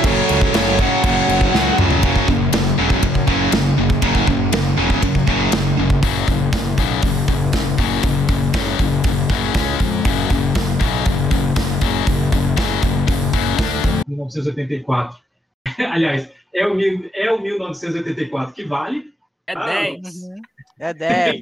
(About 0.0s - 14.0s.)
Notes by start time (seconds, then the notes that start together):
0.03 F#1 F#2 C#3 F#3 A4 C#5, kick, crash
0.29 C#2, crash
0.41 kick
0.53 F#1 F#2 C#3 F#3 A4 C#5, snare, crash
0.79 F#2 C#3 F#3 C#5 F#5, kick, crash
1.04 F#1 F#2 C#3 F#3, kick, crash
1.28 F#1, crash
1.41 kick
1.54 C#2 F#2 C#3 F#3, snare
1.78 C#2 F#2 C#3 F#3, mid tom
1.91 floor tom
2.03 F#1 F#2 C#3 F#3, kick, ride bell
2.16 kick
2.28 F#1 F#2 C#3, kick
2.52 F#1 F#2 C#3, snare, ride bell
2.78 E1 F#2 C#3 F#3
2.90 kick
3.03 F#2 C#3, kick, ride bell
3.15 kick
3.27 F#1 F#2 C#3 F#3, kick
3.52 F#1 F#2 C#3, snare, ride bell
3.77 F#1 F#2 C#3
3.90 kick
4.02 F#1 F#2 C#3 F#3, kick, ride bell
4.15 kick
4.27 F#1 F#2 C#3, kick
4.53 F#1 F#2 C#3, snare, ride bell
4.77 E1 F#2 C#3 F#3
4.90 kick
5.02 F#2 C#3, kick, ride bell
5.15 kick
5.28 F#1 F#2 C#3 F#3, kick
5.52 F#1 F#2 C#3, snare, ride bell
5.78 F#1 F#2 C#3
5.90 kick
6.02 F#1 F#2 C#3 F#3, kick, open hi-hat
6.28 F#1 F#2 C#3, kick, open hi-hat
6.53 F#1 F#2 C#3, kick, snare, open hi-hat
6.78 B1 F#2 C#3 F#3, kick, open hi-hat
7.02 F#1 F#2 C#3, kick, open hi-hat
7.28 F#1 F#2 C#3, kick, open hi-hat
7.53 F#1 F#2 C#3, kick, snare, open hi-hat
7.78 F#1 F#2 C#3 F#3, kick, open hi-hat
8.03 F#1 F#2 C#3, kick, open hi-hat
8.29 F#1 F#2 C#3, kick, open hi-hat
8.54 F#1 F#2 C#3 F#3, kick, snare, open hi-hat
8.79 F#1 F#2 C#3, kick, open hi-hat
9.04 F#1 F#2 C#3, kick, open hi-hat
9.29 F#1 F#2 C#3 F#3, kick, open hi-hat
9.54 C#2 C#3 G#3 C#4, kick, snare, open hi-hat
9.80 F2 C#3 G#3, kick, open hi-hat
10.05 F#1 F#2 C#3 F#3, kick, open hi-hat
10.30 F#1 F#2 C#3, kick, open hi-hat
10.55 F#1 F#2 C#3, kick, snare, open hi-hat
10.79 B1 F#2 C#3 F#3, kick, open hi-hat
11.06 F#1 F#2 C#3, kick, open hi-hat
11.31 F#1 F#2 C#3, kick, open hi-hat
11.56 F#1 F#2 C#3, kick, snare, open hi-hat
11.81 F#1 F#2 C#3 F#3, kick, open hi-hat
12.06 F#1 F#2 C#3, kick, open hi-hat
12.32 F#1 F#2 C#3, kick, open hi-hat
12.57 F#1 F#2 C#3 F#3, kick, snare, open hi-hat
12.82 F#1 F#2 C#3, kick, open hi-hat
13.07 F#1 F#2 C#3, kick, open hi-hat
13.33 F#1 F#2 C#3 F#3, kick, open hi-hat
13.57 D2 D3 A3 D4, kick, snare, open hi-hat
13.83 F2 D3 A3, kick, open hi-hat